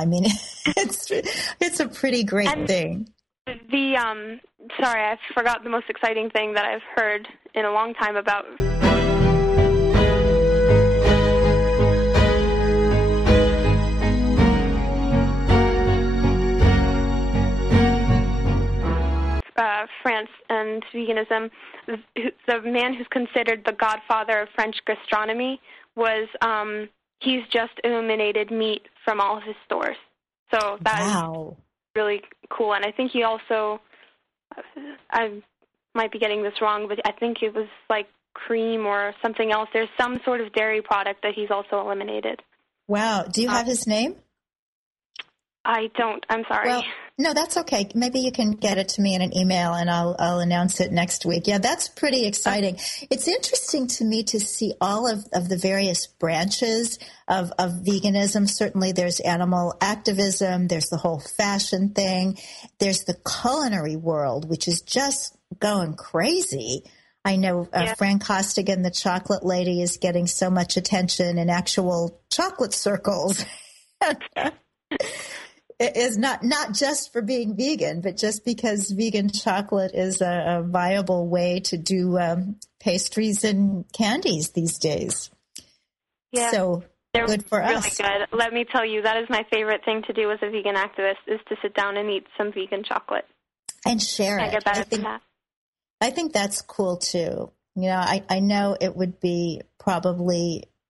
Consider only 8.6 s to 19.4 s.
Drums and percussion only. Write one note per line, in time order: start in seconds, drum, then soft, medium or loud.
8.83 taiko high medium
9.20 taiko mid medium
9.57 taiko low medium
9.94 taiko medium
11.05 taiko medium
12.16 taiko medium
13.27 taiko medium
14.38 taiko medium
15.49 taiko medium
16.61 taiko medium
17.72 taiko high medium
18.09 taiko low-mid medium
18.46 taiko low medium
18.83 taiko soft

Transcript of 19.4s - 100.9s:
uh, France and veganism. The man who's considered the godfather of French gastronomy was um, he's just eliminated meat from all of his stores. So that wow. is really cool. And I think he also, I might be getting this wrong, but I think it was like cream or something else. There's some sort of dairy product that he's also eliminated. Wow. Do you have um, his name? I don't. I'm sorry. Well, no, that's okay. Maybe you can get it to me in an email and I'll, I'll announce it next week. Yeah, that's pretty exciting. It's interesting to me to see all of, of the various branches of, of veganism. Certainly there's animal activism. There's the whole fashion thing. There's the culinary world, which is just going crazy. I know uh, yeah. Fran Costigan, the chocolate lady, is getting so much attention in actual chocolate circles. it is not not just for being vegan, but just because vegan chocolate is a, a viable way to do um, pastries and candies these days. Yeah. So they're good for really us. good. Let me tell you, that is my favorite thing to do as a vegan activist is to sit down and eat some vegan chocolate and share I it. Get I think, that. I think that's cool too. You know, I, I know it would be probably